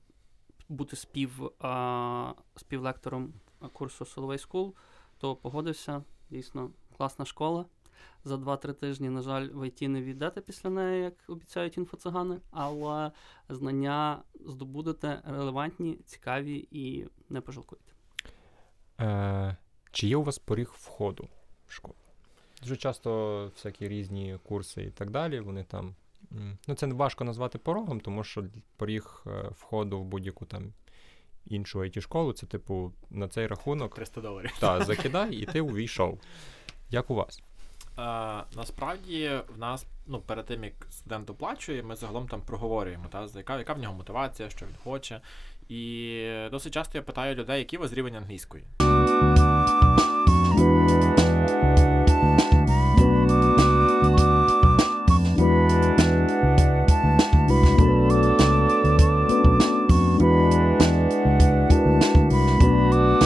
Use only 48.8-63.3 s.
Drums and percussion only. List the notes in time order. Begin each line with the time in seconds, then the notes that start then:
49.07 closed hi-hat
49.36 kick, closed hi-hat
49.67 closed hi-hat
49.82 kick
49.98 snare, closed hi-hat
50.27 kick, open hi-hat
50.43 snare
50.57 closed hi-hat
50.88 closed hi-hat
51.01 closed hi-hat
51.17 snare, closed hi-hat
51.48 closed hi-hat
51.77 kick, closed hi-hat
52.07 kick, closed hi-hat
52.38 snare, closed hi-hat
52.52 kick
52.67 open hi-hat
52.97 kick, closed hi-hat
53.29 closed hi-hat
53.42 closed hi-hat
53.58 snare, closed hi-hat
53.88 closed hi-hat
54.04 closed hi-hat
54.18 kick, closed hi-hat
54.48 closed hi-hat
54.63 kick
54.79 snare, closed hi-hat
55.07 kick, open hi-hat
55.24 snare
55.38 closed hi-hat
55.69 closed hi-hat
55.82 closed hi-hat
55.98 snare, closed hi-hat
56.28 closed hi-hat
56.58 kick, closed hi-hat
56.88 kick, closed hi-hat
57.19 snare, closed hi-hat
57.33 kick
57.48 open hi-hat
57.63 kick, snare
57.78 kick, closed hi-hat
58.10 closed hi-hat
58.23 closed hi-hat
58.38 snare, closed hi-hat
58.69 closed hi-hat
58.84 closed hi-hat
58.99 kick, closed hi-hat
59.29 closed hi-hat
59.44 kick
59.60 snare, closed hi-hat
59.89 kick, open hi-hat
60.19 closed hi-hat
60.51 closed hi-hat
60.80 snare, closed hi-hat
61.10 closed hi-hat
61.40 kick, closed hi-hat
61.70 kick, closed hi-hat
62.01 snare, closed hi-hat
62.15 kick
62.30 open hi-hat
62.46 snare
62.60 kick, closed hi-hat
62.92 closed hi-hat
63.21 snare, closed hi-hat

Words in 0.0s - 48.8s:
бути спів, а, співлектором курсу Soloway School, то погодився. Дійсно, класна школа. За 2-3 тижні, на жаль, в ІТ не віддати після неї, як обіцяють інфоцигани, але знання здобудете релевантні, цікаві і не пожалкуєте. Е, Чи є у вас поріг входу в школу? Дуже часто всякі різні курси і так далі. Вони там. Ну, це важко назвати порогом, тому що поріг е, входу в будь-яку там іншу it школу це, типу, на цей рахунок 300 доларів. Так, закидай, і ти увійшов. Як у вас? А, Насправді в нас ну, перед тим, як студент оплачує, ми загалом там проговорюємо, та, яка яка в нього мотивація, що він хоче. І досить часто я питаю людей, який у вас рівень англійської.